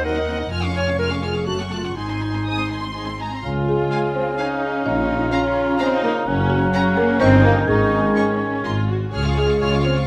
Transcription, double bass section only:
Already playing: D#2
0.51 F1
1.47 F#1
1.96 G#1
3.44 C#2
4.86 A#1
6.26 F#1
7.19 G1
7.67 G#1
8.64 G#1
9.13 C#2
9.61 C#2

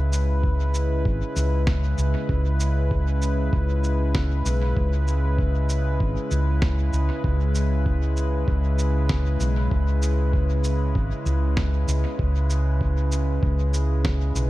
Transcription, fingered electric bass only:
Already playing: C#2
1.05 G#1
1.36 C#2
1.98 C#2
2.29 C#2
3.53 C#2
4.46 B1
4.77 C#2
6.00 G#1
6.31 C#2
6.93 C#2
7.24 C#2
8.48 C#2
9.40 B1
9.71 C#2
10.95 G#1
11.26 C#2
11.88 C#2
12.19 C#2
13.43 C#2
14.35 B1

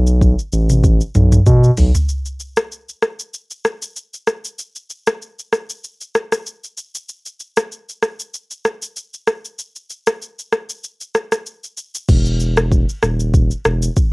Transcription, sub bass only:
Already playing: B1
0.53 A1
1.15 B1
1.47 B2
1.77 B1
12.09 E1
13.03 D#1
13.65 E1

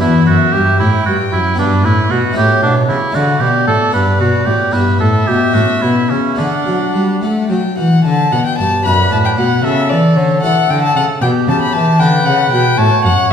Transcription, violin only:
0.01 E5
0.80 G5
1.59 B4
2.36 C#5
3.15 D5
3.94 D5
4.74 E5
6.37 F#5
7.22 F#5
7.50 G5
7.78 F#5
8.04 A5
8.32 F#5
8.45 G5
8.58 A5
8.85 B5
9.12 A5
9.25 G5
9.37 F#5
9.64 E5
9.89 D5
10.16 C#5
10.42 F#5
10.70 G5
10.83 A5
10.96 F#5
11.21 G5
11.48 A5
11.61 B5
11.73 A5
11.99 G5
12.25 F#5
12.51 G5
12.78 A5
13.05 F#5

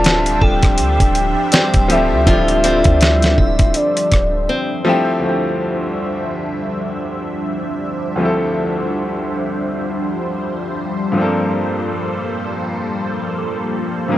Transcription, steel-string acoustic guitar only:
Already playing: D3 G3 C4 F4
1.53 C4
2.27 D3 F4
2.64 G3 C4 F4
4.49 C4

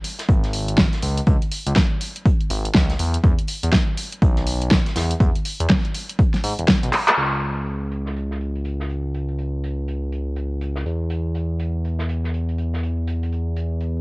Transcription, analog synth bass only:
0.29 G#1
1.03 C#2
1.27 C#2
1.67 C#2
2.50 G#1
2.75 C#2
2.99 E2
3.24 E2
3.63 E2
4.22 B1
4.96 E2
5.21 E2
5.60 E2
6.43 G#2
6.58 E1
6.83 B1
7.17 C#2
10.86 E2

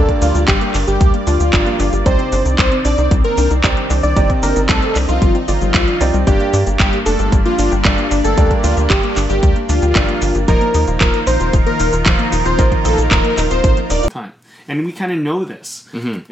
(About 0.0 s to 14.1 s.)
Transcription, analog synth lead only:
0.22 F4
0.48 G4
0.88 G4
1.27 F4
2.06 C5
2.58 C5
2.85 D5
3.24 A#4
4.03 D5
4.43 A#4
4.69 A4
5.09 F4
5.48 F4
6.27 G4
6.80 G4
7.06 A4
7.45 F4
8.24 A4
8.64 F4
8.90 G4
9.30 G4
9.69 F4
10.48 A#4
11.01 A#4
11.27 C5
11.66 A#4
12.45 C5
12.85 A4
13.11 A#4
13.51 C5
13.90 D5

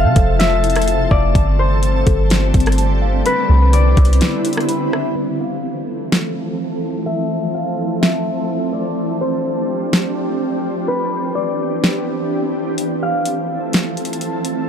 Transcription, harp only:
Already playing: F5
0.39 E5
1.11 D5
1.59 C5
3.26 B4
3.73 D5
5.40 F5
7.06 E5
7.54 F5
8.01 E5
8.73 D5
9.21 C5
10.88 B4
11.35 D5
13.03 F5

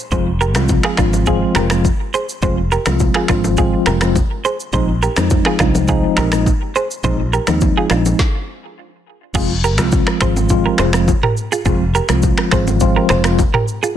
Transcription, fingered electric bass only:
0.12 F1
0.56 C2
0.98 G#1
1.56 F1
2.43 F1
2.86 C2
3.29 G#1
3.87 F1
4.73 A#1
5.17 F2
5.60 C2
6.17 A#1
7.04 A#1
7.48 D#2
7.91 A#1
9.35 F1
9.79 C2
10.21 G#1
10.79 F1
11.66 F1
12.09 C2
12.52 G#1
13.10 F1

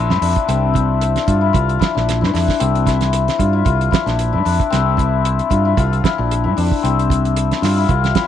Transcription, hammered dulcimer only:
Already playing: C4 D4
0.10 E4
0.22 D4
0.48 C4
0.74 E4
1.27 F4
1.41 E4
1.53 F4
1.79 E4
1.95 D4
2.21 E4
2.33 D4
2.60 C4
2.86 E4
3.38 F4
3.53 E4
3.65 F4
3.91 E4
4.06 D4
4.33 E4
4.45 D4
4.70 C4
4.97 E4
5.50 F4
5.65 E4
5.77 F4
6.04 E4
6.18 D4
6.44 E4
6.57 D4
6.83 C4
7.62 F4
7.76 E4
7.88 F4
8.15 E4

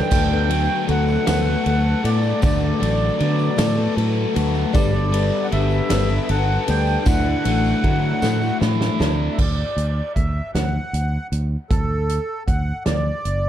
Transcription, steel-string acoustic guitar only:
Already playing: G3 B3 D4 A4
0.11 D3 F#3 A3 B3 A4
0.31 A3 B3 A4
0.49 F#3 A3 B3 A4
0.87 F#3 A3 B3 A4
1.26 D3 F#3 A3 B3 A4
1.47 A3 B3 A4
1.65 F#3 A3 B3 A4
2.02 F#3 A3 B3 A4
2.42 D3 F#3 A3 B3 A4
2.61 A3 B3 A4
2.80 F#3 A3 B3 A4
3.20 F#3 A3 B3 A4
3.56 D3 F#3 A3 B3 A4
3.76 A3 B3 A4
3.95 F#3 A3 B3 A4
4.34 F#3 A3 B3 A4
4.73 G3 B3 D4 A4
4.92 B3 D4 A4
5.11 G3 B3 D4 A4
5.50 G3 B3 D4 A4
5.89 G3 B3 D4 A4
6.08 B3 D4 A4
6.29 G3 B3 D4 A4
6.66 G3 B3 D4 A4
7.04 D3 F#3 A3 D4 E4
7.23 A3 D4 E4
7.44 F#3 A3 D4 E4
7.83 F#3 A3 D4 E4
8.21 D3 F#3 A3 D4 E4
8.41 A3 D4 E4
8.60 F#3 A3 D4 E4
8.98 F#3 A3 D4 E4

